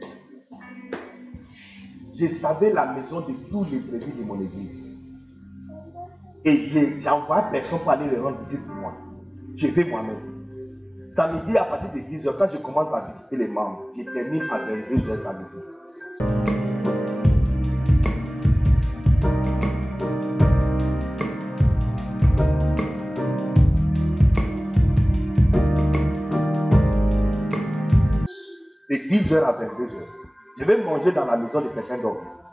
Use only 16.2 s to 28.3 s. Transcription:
Already playing: A#1 C3 G#3 A#3 D#4 G4 A#4 C5 D5
16.28 closed hi-hat
16.46 finger snap, cross-stick, closed hi-hat
16.68 closed hi-hat
16.84 G#3 D#4 G4 A#4 C5 D5, closed hi-hat
17.07 closed hi-hat
17.24 C2 D#4, kick, closed hi-hat
17.46 closed hi-hat
17.64 closed hi-hat
17.86 kick, closed hi-hat
18.03 finger snap, cross-stick, closed hi-hat
18.26 closed hi-hat
18.42 A#1, kick, closed hi-hat
18.65 kick, closed hi-hat
18.82 closed hi-hat
19.04 kick, closed hi-hat
19.22 C2 C3 G3 D#4 A#4 D5, closed hi-hat
19.44 cross-stick, closed hi-hat
19.61 finger snap, cross-stick, closed hi-hat
19.83 closed hi-hat
19.99 C3 G3 D#4 A#4 D5, closed hi-hat
20.22 closed hi-hat
20.39 C2 C3 G3 A#3 C4 D#4 A#4 D5, kick, closed hi-hat
20.61 closed hi-hat
20.79 closed hi-hat
21.01 closed hi-hat
21.18 finger snap, cross-stick, closed hi-hat
21.41 closed hi-hat
21.58 A#1, kick, closed hi-hat
21.81 closed hi-hat
21.98 closed hi-hat
22.19 kick, closed hi-hat
22.24 cross-stick
22.37 D2 C3 C4 D#4 A#4 D#5, closed hi-hat
22.60 closed hi-hat
22.77 finger snap, cross-stick, closed hi-hat
22.99 closed hi-hat
23.16 C3 C4 D#4 A#4 D5, closed hi-hat
23.38 closed hi-hat
23.56 D#2 D#4 F4 D5, kick, closed hi-hat
23.77 closed hi-hat
23.95 closed hi-hat
24.17 kick, closed hi-hat
24.35 finger snap, cross-stick, closed hi-hat
24.57 closed hi-hat
24.74 C2, kick, closed hi-hat
24.97 kick, closed hi-hat
25.14 closed hi-hat
25.35 kick, closed hi-hat
25.53 D2 A#3 D#4 F4 G4 D5, closed hi-hat
25.76 cross-stick, closed hi-hat
25.94 finger snap, cross-stick, closed hi-hat
26.15 closed hi-hat
26.31 D#3 A#3 F4 G4 D5, closed hi-hat
26.54 closed hi-hat
26.71 G#1 D#3 G#3 A#3 C4 D#4 G4 A#4 C5 D5, kick, closed hi-hat
26.93 closed hi-hat
27.11 closed hi-hat
27.33 closed hi-hat
27.51 finger snap, cross-stick, closed hi-hat
27.73 closed hi-hat
27.89 G1, kick, closed hi-hat
28.13 closed hi-hat

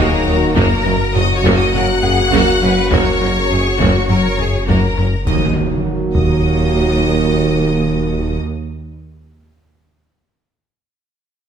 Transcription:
Already playing: D#1 D#3 F#3 A#3 D#4 F#4 A#4 D#5 F5 A#5
0.00 D#2 A#3 G#4
0.26 D#2 F#3 D#4 F#4
0.56 F#1 F#2 C#3 F#3 A#3 F#4 A#4 A#5, taiko
0.85 F#1 F#2 F#3 C#4
1.14 F#1 F#2 C#3 A#3 F#4 D#5 D#6
1.35 C#5 C#6
1.44 F#1 F#2 A#3 F#4, taiko
1.54 D#5 D#6
1.73 F#1 F#2 F#3 C#4 A#4 F#5 F#6, taiko low
2.03 F#2 G#4 F#5, taiko low
2.32 F#1 F#2 A#3 F#4, taiko
2.62 F#1 F#2 F#3 C#4 B4
2.91 F#1 F#2 A#3 F#4 A#4 C#5 C#6, taiko
3.21 F#1 F#2 F#3 C#4, taiko rim
3.50 F#1 F#2 C#3 A#3 G#4
3.79 F#1 F#2 A#3 F#4, taiko
4.09 F#1 F#2 F#3 C#4 A#4 C#5 C#6, taiko low
4.39 F#2 G#4, taiko low
4.67 F#1 F#2 A#3 F#4 A#4 A#5, taiko
4.97 F#1 F#2 F#3 C#4, taiko rim
5.26 D#1 D#2 D#3 F#3 A#3 F#4 D#5 D#6, taiko, impact
6.14 D#1 D#2 A#3 F#4 D#5 D#6, taiko

